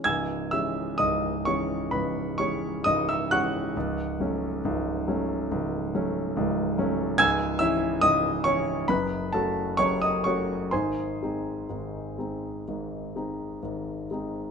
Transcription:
<<
  \new Staff \with { instrumentName = "Grand piano" } { \time 4/4 \key cis \minor \tempo 4 = 66 <gis'' e''' gis'''>8 <e'' e'''>8 <dis'' dis'''>8 <cis'' cis'''>8 <b' b''>8 <cis'' cis'''>8 <dis'' dis'''>16 <e'' e'''>16 <fis'' cis''' fis'''>8~ | <fis'' cis''' fis'''>2.~ <fis'' cis''' fis'''>8 r8 | <gis'' e''' gis'''>8 <e'' e'''>8 <dis'' dis'''>8 <cis'' cis'''>8 <b' b''>8 <a' a''>8 <cis'' cis'''>16 <dis'' dis'''>16 <cis'' cis'''>8 | <bis' gis'' bis''>2.~ <bis' gis'' bis''>8 r8 | }
  \new Staff \with { instrumentName = "Grand piano" } { \clef bass \time 4/4 \key cis \minor <cis,, cis,>8 <e gis cis'>8 <cis,, cis,>8 <e gis cis'>8 <cis,, cis,>8 <e gis cis'>8 <cis,, cis,>8 <e gis cis'>8 | <cis,, cis,>8 <fis a cis'>8 <cis,, cis,>8 <fis a cis'>8 <cis,, cis,>8 <fis a cis'>8 <cis,, cis,>8 <fis a cis'>8 | <cis,, cis,>8 <e cis' e'>8 <cis,, cis,>8 <e cis' e'>8 <fis,, fis,>8 <a cis' fis'>8 <fis,, fis,>8 <a cis' fis'>8 | <gis,, gis,>8 <gis bis dis'>8 <gis,, gis,>8 <gis bis dis'>8 <gis,, gis,>8 <gis bis dis'>8 <gis,, gis,>8 <gis bis dis'>8 | }
>>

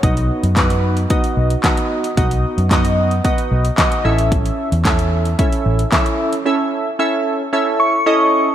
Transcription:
<<
  \new Staff \with { instrumentName = "Soft synth lead" } { \time 4/4 \key a \lydian \tempo 4 = 112 r1 | r1 | r1 | r2 r8 cis'''4. | }
  \new Staff \with { instrumentName = "Synth keys" } { \time 4/4 \key a \lydian <b dis' fis' dis''>4 <b dis' fis' b'>4 <b dis' fis' dis''>4 <b dis' fis' dis''>4 | <b dis' fis' dis''>4 <b dis' fis' dis''>4 <b dis' fis' dis''>4 <b dis' fis' dis''>8 <cis' e' a' e''>8~ | <cis' e' a' e''>8 r8 <cis' e' a' e''>4 <cis' e' a' e''>4 <cis' e' a' e''>4 | <cis' e' a' e''>4 <cis' e' a' e''>4 <cis' e' a' e''>4 <cis' e' a' dis''>4 | }
  \new Staff \with { instrumentName = "Fingered electric bass" } { \clef bass \time 4/4 \key a \lydian b,,8. fis,4.~ fis,16 b,,8 r4 | b,,8. fis,4.~ fis,16 b,,8 r8 a,,8~ | a,,8. e,4.~ e,16 a,,8 r4 | r1 | }
  \new DrumStaff \with { instrumentName = "Drums" } \drummode { \time 4/4 <hh bd>16 hh8 hh16 <hc hh bd sn>16 hh8 hh16 <hh bd>16 hh8 hh16 <hc hh bd sn>16 hh8 hh16 | <hh bd>16 hh8 hh16 <hc hh bd sn>16 hh8 hh16 <hh bd>16 hh8 hh16 <hc hh bd sn>16 hh8 hh16 | <hh bd>16 hh8 hh16 <hc hh bd sn>16 hh8 hh16 <hh bd>16 hh8 hh16 <hc hh bd sn>16 hh8 hh16 | r4 r4 r4 r4 | }
>>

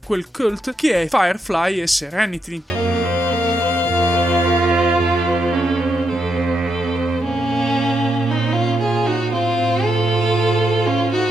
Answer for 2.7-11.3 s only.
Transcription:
<<
  \new Staff \with { instrumentName = "Violin" } { \time 4/4 \key bes \minor \tempo 4 = 55 f''2. r4 | f''4 des''4 c''4 c''4 | }
  \new Staff \with { instrumentName = "Violin" } { \time 4/4 \key bes \minor bes'16 c''16 bes'16 c''16 bes'16 c''16 bes'16 c''16 a'16 c''16 a'16 c''16 a'16 c''16 a'16 c''16 | des'4 ees'16 f'16 aes'16 ges'16 f'8 a'4 f'16 ges'16 | }
  \new Staff \with { instrumentName = "Viola" } { \time 4/4 \key bes \minor bes16 c'16 bes16 c'16 f'4. des'8 c'4 | bes4 c'16 des'16 f'16 ees'16 c'8 f'4 des'16 ees'16 | }
  \new Staff \with { instrumentName = "Cello" } { \clef bass \time 4/4 \key bes \minor f,4 f,4 f,4 f,4 | bes,2 a,2 | }
>>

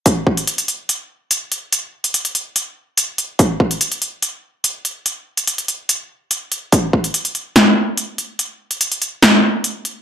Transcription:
\new DrumStaff \with { instrumentName = "Drums" } \drummode { \time 4/4 \tempo 4 = 144 <hh bd>8 bd16 hh16 hh16 hh16 hh8 hh4 hh8 hh8 | hh8. hh16 hh16 hh16 hh8 hh4 hh8 hh8 | <hh bd>8 bd16 hh16 hh16 hh16 hh8 hh4 hh8 hh8 | hh8. hh16 hh16 hh16 hh8 hh4 hh8 hh8 |
<hh bd>8 bd16 hh16 hh16 hh16 hh8 <hh sn>4 hh8 hh8 | hh8. hh16 hh16 hh16 hh8 <hh sn>4 hh8 hh8 | }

